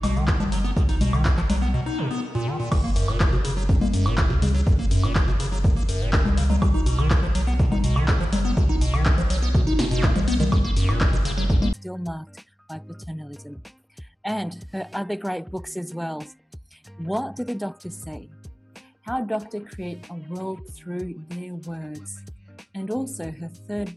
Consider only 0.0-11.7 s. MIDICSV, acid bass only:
0, 0, Header, 1, 2, 480
1, 0, Start_track
1, 0, Key_signature, 6, "major"
1, 0, Tempo, 487805
1, 753, Time_signature, 4, 2, 24, 8
1, 11541, End_track
2, 0, Start_track
2, 0, Title_t, "Acid bass"
2, 0, Program_c, 0, 38
2, 32, Note_on_c, 0, 47, 78
2, 153, Note_on_c, 0, 51, 78
2, 168, Note_off_c, 0, 47, 0
2, 252, Note_off_c, 0, 51, 0
2, 394, Note_on_c, 0, 53, 101
2, 433, Note_off_c, 0, 53, 0
2, 512, Note_on_c, 0, 54, 74
2, 579, Note_off_c, 0, 54, 0
2, 634, Note_on_c, 0, 59, 77
2, 699, Note_off_c, 0, 59, 0
2, 753, Note_on_c, 0, 47, 85
2, 819, Note_off_c, 0, 47, 0
2, 874, Note_on_c, 0, 63, 75
2, 939, Note_off_c, 0, 63, 0
2, 992, Note_on_c, 0, 47, 77
2, 1113, Note_on_c, 0, 51, 76
2, 1128, Note_off_c, 0, 47, 0
2, 1211, Note_off_c, 0, 51, 0
2, 1353, Note_on_c, 0, 53, 99
2, 1393, Note_off_c, 0, 53, 0
2, 1472, Note_on_c, 0, 54, 76
2, 1539, Note_off_c, 0, 54, 0
2, 1593, Note_on_c, 0, 59, 75
2, 1659, Note_off_c, 0, 59, 0
2, 1712, Note_on_c, 0, 47, 83
2, 1779, Note_off_c, 0, 47, 0
2, 1833, Note_on_c, 0, 63, 78
2, 1952, Note_on_c, 0, 47, 80
2, 1967, Note_off_c, 0, 63, 0
2, 2052, Note_off_c, 0, 47, 0
2, 2073, Note_on_c, 0, 59, 79
2, 2172, Note_off_c, 0, 59, 0
2, 2313, Note_on_c, 0, 46, 101
2, 2433, Note_on_c, 0, 51, 75
2, 2447, Note_off_c, 0, 46, 0
2, 2533, Note_off_c, 0, 51, 0
2, 2554, Note_on_c, 0, 46, 80
2, 2652, Note_off_c, 0, 46, 0
2, 2672, Note_on_c, 0, 42, 84
2, 2739, Note_off_c, 0, 42, 0
2, 2793, Note_on_c, 0, 58, 77
2, 2859, Note_off_c, 0, 58, 0
2, 2912, Note_on_c, 0, 42, 77
2, 3032, Note_on_c, 0, 46, 79
2, 3047, Note_off_c, 0, 42, 0
2, 3131, Note_off_c, 0, 46, 0
2, 3272, Note_on_c, 0, 47, 100
2, 3312, Note_off_c, 0, 47, 0
2, 3390, Note_on_c, 0, 49, 80
2, 3458, Note_off_c, 0, 49, 0
2, 3512, Note_on_c, 0, 54, 74
2, 3579, Note_off_c, 0, 54, 0
2, 3631, Note_on_c, 0, 42, 84
2, 3698, Note_off_c, 0, 42, 0
2, 3751, Note_on_c, 0, 58, 78
2, 3818, Note_off_c, 0, 58, 0
2, 3870, Note_on_c, 0, 42, 78
2, 3991, Note_on_c, 0, 46, 77
2, 4006, Note_off_c, 0, 42, 0
2, 4091, Note_off_c, 0, 46, 0
2, 4233, Note_on_c, 0, 47, 100
2, 4273, Note_off_c, 0, 47, 0
2, 4352, Note_on_c, 0, 49, 76
2, 4419, Note_off_c, 0, 49, 0
2, 4473, Note_on_c, 0, 54, 78
2, 4539, Note_off_c, 0, 54, 0
2, 4592, Note_on_c, 0, 42, 85
2, 4659, Note_off_c, 0, 42, 0
2, 4713, Note_on_c, 0, 58, 76
2, 4779, Note_off_c, 0, 58, 0
2, 4832, Note_on_c, 0, 42, 77
2, 4953, Note_on_c, 0, 46, 78
2, 4968, Note_off_c, 0, 42, 0
2, 5051, Note_off_c, 0, 46, 0
2, 5192, Note_on_c, 0, 47, 102
2, 5232, Note_off_c, 0, 47, 0
2, 5312, Note_on_c, 0, 49, 77
2, 5379, Note_off_c, 0, 49, 0
2, 5432, Note_on_c, 0, 54, 79
2, 5498, Note_off_c, 0, 54, 0
2, 5552, Note_on_c, 0, 42, 86
2, 5619, Note_off_c, 0, 42, 0
2, 5673, Note_on_c, 0, 58, 76
2, 5739, Note_off_c, 0, 58, 0
2, 5792, Note_on_c, 0, 42, 76
2, 5913, Note_on_c, 0, 46, 78
2, 5928, Note_off_c, 0, 42, 0
2, 6012, Note_off_c, 0, 46, 0
2, 6153, Note_on_c, 0, 47, 105
2, 6193, Note_off_c, 0, 47, 0
2, 6272, Note_on_c, 0, 49, 77
2, 6339, Note_off_c, 0, 49, 0
2, 6394, Note_on_c, 0, 54, 74
2, 6459, Note_off_c, 0, 54, 0
2, 6513, Note_on_c, 0, 47, 82
2, 6580, Note_off_c, 0, 47, 0
2, 6634, Note_on_c, 0, 63, 75
2, 6699, Note_off_c, 0, 63, 0
2, 6752, Note_on_c, 0, 47, 77
2, 6872, Note_on_c, 0, 51, 76
2, 6887, Note_off_c, 0, 47, 0
2, 6971, Note_off_c, 0, 51, 0
2, 7113, Note_on_c, 0, 53, 100
2, 7153, Note_off_c, 0, 53, 0
2, 7231, Note_on_c, 0, 54, 80
2, 7299, Note_off_c, 0, 54, 0
2, 7353, Note_on_c, 0, 59, 77
2, 7419, Note_off_c, 0, 59, 0
2, 7472, Note_on_c, 0, 47, 84
2, 7539, Note_off_c, 0, 47, 0
2, 7593, Note_on_c, 0, 63, 80
2, 7659, Note_off_c, 0, 63, 0
2, 7712, Note_on_c, 0, 47, 78
2, 7833, Note_on_c, 0, 51, 76
2, 7848, Note_off_c, 0, 47, 0
2, 7932, Note_off_c, 0, 51, 0
2, 8073, Note_on_c, 0, 53, 102
2, 8113, Note_off_c, 0, 53, 0
2, 8191, Note_on_c, 0, 54, 75
2, 8259, Note_off_c, 0, 54, 0
2, 8313, Note_on_c, 0, 59, 77
2, 8379, Note_off_c, 0, 59, 0
2, 8432, Note_on_c, 0, 47, 86
2, 8499, Note_off_c, 0, 47, 0
2, 8553, Note_on_c, 0, 63, 77
2, 8619, Note_off_c, 0, 63, 0
2, 8671, Note_on_c, 0, 47, 77
2, 8792, Note_on_c, 0, 51, 77
2, 8807, Note_off_c, 0, 47, 0
2, 8891, Note_off_c, 0, 51, 0
2, 9033, Note_on_c, 0, 53, 100
2, 9073, Note_off_c, 0, 53, 0
2, 9152, Note_on_c, 0, 54, 81
2, 9219, Note_off_c, 0, 54, 0
2, 9273, Note_on_c, 0, 59, 76
2, 9339, Note_off_c, 0, 59, 0
2, 9392, Note_on_c, 0, 47, 87
2, 9459, Note_off_c, 0, 47, 0
2, 9514, Note_on_c, 0, 63, 79
2, 9579, Note_off_c, 0, 63, 0
2, 9632, Note_on_c, 0, 47, 80
2, 9699, Note_off_c, 0, 47, 0
2, 9754, Note_on_c, 0, 47, 106
2, 9872, Note_on_c, 0, 59, 84
2, 9887, Note_off_c, 0, 47, 0
2, 9939, Note_off_c, 0, 59, 0
2, 9993, Note_on_c, 0, 53, 104
2, 10033, Note_off_c, 0, 53, 0
2, 10112, Note_on_c, 0, 59, 102
2, 10179, Note_off_c, 0, 59, 0
2, 10233, Note_on_c, 0, 51, 101
2, 10273, Note_off_c, 0, 51, 0
2, 10352, Note_on_c, 0, 42, 86
2, 10419, Note_off_c, 0, 42, 0
2, 10474, Note_on_c, 0, 58, 74
2, 10539, Note_off_c, 0, 58, 0
2, 10593, Note_on_c, 0, 42, 78
2, 10714, Note_on_c, 0, 46, 75
2, 10729, Note_off_c, 0, 42, 0
2, 10812, Note_off_c, 0, 46, 0
2, 10954, Note_on_c, 0, 47, 103
2, 10993, Note_off_c, 0, 47, 0
2, 11073, Note_on_c, 0, 49, 78
2, 11139, Note_off_c, 0, 49, 0
2, 11194, Note_on_c, 0, 54, 74
2, 11259, Note_off_c, 0, 54, 0
2, 11313, Note_on_c, 0, 42, 84
2, 11380, Note_off_c, 0, 42, 0
2, 11434, Note_on_c, 0, 58, 75
2, 11499, Note_off_c, 0, 58, 0
2, 11541, End_track
0, 0, End_of_file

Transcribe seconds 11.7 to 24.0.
Still Marked by Paternalism. And her other great books as well what do the doctors say? How doctor create a world through their words? And also her third